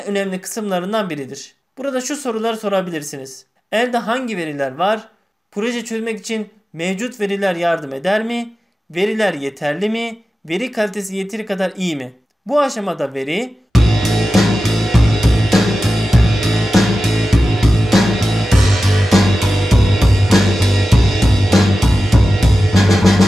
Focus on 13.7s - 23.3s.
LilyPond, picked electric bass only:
\new Staff \with { instrumentName = "Picked electric bass" } { \clef bass \time 4/4 \key g \lydian \tempo 4 = 100 a,,8 a,,8 a,,8 a,,8 a,,8 a,,8 a,,8 a,,8 | a,,8 a,,8 a,,8 a,,8 a,,8 a,,8 a,,8 a,,8 | g,,8 g,,8 g,,8 g,,8 g,,8 g,,8 g,,8 g,,8 | g,,8 g,,8 g,,8 g,,8 g,,8 g,,8 g,,8 g,,8 | }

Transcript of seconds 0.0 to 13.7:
önemli kısımlarından biridir. Burada şu soruları sorabilirsiniz. Elde hangi veriler var? Proje çözmek için mevcut veriler yardım eder mi? Veriler yeterli mi? Veri kalitesi yeteri kadar iyi mi? Bu aşamada veri